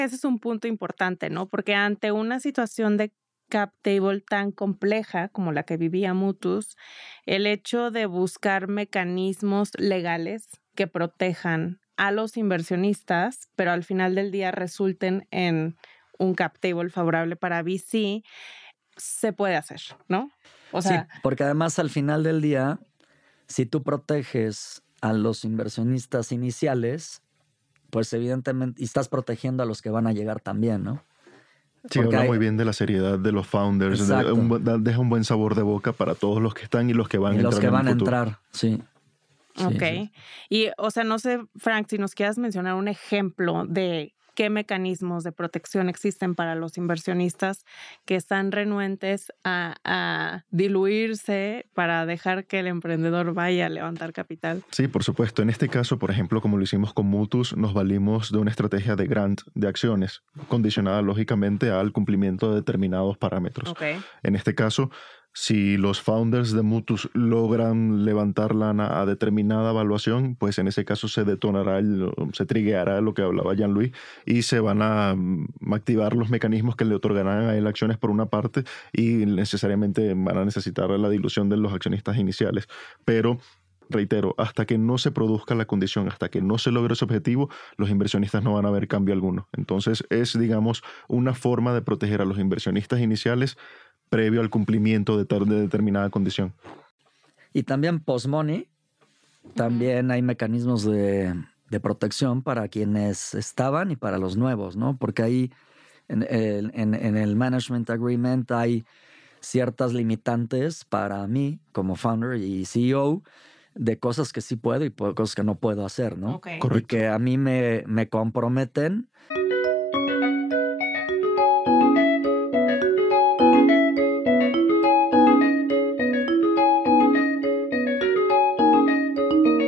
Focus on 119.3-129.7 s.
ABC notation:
X:1
M:3/4
L:1/16
Q:1/4=104
K:Elyd
V:1 name="Clean electric guitar"
z B z2 c' B f z B z f d | z G g z g G e z G z e c | z G g z g G e z G z e c | z G g z g G d z G z d c |
z G g z g G d z G z d c | A G g z g G d z G z d c |]
V:2 name="Marimba"
F z d z2 C z2 d z3 | F z c z E C z2 c z3 | F z c z E C z2 c z3 | E z c z D C z2 c z3 |
E z c z D C z2 c z3 | F z c z D C z2 c D z2 |]
V:3 name="Grand piano"
z4 C z6 z | z4 B, z4 z B, z | z4 B, z4 z B, z | z4 B, z4 z B, z |
z4 B, z4 z B, z | z4 A, z4 z A, z |]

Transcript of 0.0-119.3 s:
ese es un punto importante, ¿no? Porque ante una situación de cap table tan compleja como la que vivía Mutus, el hecho de buscar mecanismos legales que protejan a los inversionistas, pero al final del día resulten en un cap table favorable para VC, se puede hacer, ¿no? O sea, sí, porque además al final del día, si tú proteges a los inversionistas iniciales, pues evidentemente, y estás protegiendo a los que van a llegar también, ¿no? Sí, habla muy bien de la seriedad de los founders, deja un buen sabor de boca para todos los que están y los que van a entrar. Los que van a entrar, sí. ok. Y, o sea, no sé, Frank, si nos quieras mencionar un ejemplo de qué mecanismos de protección existen para los inversionistas que están renuentes a, diluirse para dejar que el emprendedor vaya a levantar capital. Sí, por supuesto. En este caso, por ejemplo, como lo hicimos con Mutus, nos valimos de una estrategia de grant de acciones, condicionada lógicamente al cumplimiento de determinados parámetros. En este caso, si los founders de Mutus logran levantarla a determinada evaluación, pues en ese caso se detonará, se trigueará lo que hablaba Jean-Louis y se van a mm, activar los mecanismos que le otorgarán a él acciones por una parte y necesariamente van a necesitar la dilución de los accionistas iniciales. Pero reitero, hasta que no se produzca la condición, hasta que no se logre ese objetivo, los inversionistas no van a ver cambio alguno. Entonces es, digamos, una forma de proteger a los inversionistas iniciales previo al cumplimiento de, de determinada condición. Y también post-money, también hay mecanismos de, protección para quienes estaban y para los nuevos, ¿no? Porque ahí en, en, el management agreement hay ciertas limitantes para mí como founder y CEO de cosas que sí puedo y cosas que no puedo hacer, ¿no? Correcto. que a mí me, me comprometen,